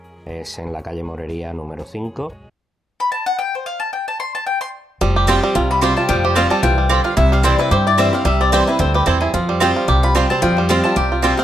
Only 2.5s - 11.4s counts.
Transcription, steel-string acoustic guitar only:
5.01 5.26 F3 medium
5.27 5.54 F3 medium
5.27 5.54 G3 medium
5.27 5.54 C4 medium
5.27 5.55 G4 loud
5.55 6.07 C3 medium
5.81 6.07 F3 medium
5.81 6.08 G3 medium
5.81 6.08 C4 medium
5.81 6.09 G4 medium
6.09 6.35 F3 medium
6.36 6.62 F3 medium
6.36 6.62 G3 loud
6.36 6.62 C4 medium
6.36 6.63 G4 loud
6.63 6.89 E3 medium
6.89 7.16 D3 medium
7.17 7.69 C3 medium
7.43 7.58 E3 loud
7.43 7.59 G3 medium
7.43 7.59 C4 loud
7.43 7.57 E4 medium
7.59 7.71 C4 medium
7.59 7.71 E4 medium
7.71 8.23 G2 medium
7.98 8.13 E3 medium
7.98 8.13 G3 medium
7.98 8.13 C4 medium
7.98 8.12 E4 medium
8.13 8.26 C4 medium
8.13 8.25 E4 medium
8.25 8.77 C3 medium
8.52 8.67 E3 medium
8.52 8.67 G3 loud
8.52 8.67 C4 medium
8.52 8.66 E4 loud
8.67 8.80 C4 soft
8.67 8.79 E4 medium
8.79 9.05 D3 medium
9.06 9.32 E3 medium
9.34 9.59 F3 medium
9.60 9.87 F3 medium
9.60 9.87 G3 medium
9.60 9.87 C4 medium
9.60 9.87 G4 loud
9.88 10.40 C3 medium
10.15 10.29 F3 medium
10.15 10.30 G3 medium
10.15 10.30 C4 medium
10.15 10.29 G4 medium
10.30 10.43 C4 soft
10.30 10.42 G4 medium
10.42 10.68 F3 medium
10.69 10.95 F3 medium
10.69 10.95 G3 medium
10.69 10.96 C4 medium
10.69 10.96 G4 loud
10.96 11.43 C3 medium
11.22 11.37 F3 medium
11.22 11.38 G3 medium
11.22 11.38 C4 medium
11.22 11.36 G4 medium
11.37 11.43 C4 medium
11.37 11.43 G4 medium

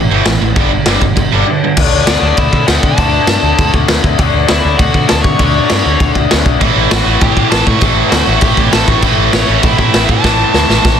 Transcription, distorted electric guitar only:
0.11 0.25 A2 medium
0.11 0.25 E3 medium
0.11 0.25 A3 medium
0.27 0.40 A2 medium
0.27 0.40 E3 medium
0.41 0.54 A2 medium
0.41 0.55 E3 medium
0.55 0.70 G2 loud
0.55 0.70 D3 loud
0.55 0.70 G3 loud
0.71 0.85 G2 medium
0.71 0.85 D3 medium
0.88 1.01 G2 medium
0.88 1.01 D3 medium
0.88 1.02 G3 loud
1.02 1.15 G2 medium
1.02 1.15 D3 medium
1.16 1.30 G2 medium
1.16 1.30 D3 medium
1.32 1.45 G2 medium
1.32 1.46 D3 medium
1.32 1.46 G3 loud
1.47 1.60 G2 medium
1.47 1.61 D3 medium
1.64 1.77 G2 medium
1.64 1.77 D3 medium
6.61 7.06 A2 loud
6.61 7.05 E3 loud
6.61 7.04 A3 loud
7.04 7.51 A2 medium
7.04 7.53 E3 medium
7.04 7.54 A3 medium
7.52 7.81 A2 medium
7.52 7.83 E3 medium
7.52 7.83 A3 medium
7.82 8.30 A2 loud
7.82 8.30 E3 loud
7.82 8.28 A3 loud
8.28 8.73 A2 medium
8.28 8.74 E3 medium
8.28 8.74 A3 loud
8.74 9.03 A2 medium
8.74 9.04 E3 medium
8.74 9.05 A3 medium
9.03 9.49 A2 loud
9.03 9.48 E3 loud
9.03 9.47 A3 loud
9.48 9.94 A2 medium
9.48 9.94 E3 medium
9.48 9.96 A3 medium
9.94 10.22 A2 medium
9.94 10.23 E3 medium
9.94 10.24 A3 medium
10.22 10.68 A2 medium
10.22 10.68 E3 loud
10.22 10.69 A3 loud
10.70 11.00 A2 medium
10.70 11.00 E3 medium
10.70 11.00 A3 loud

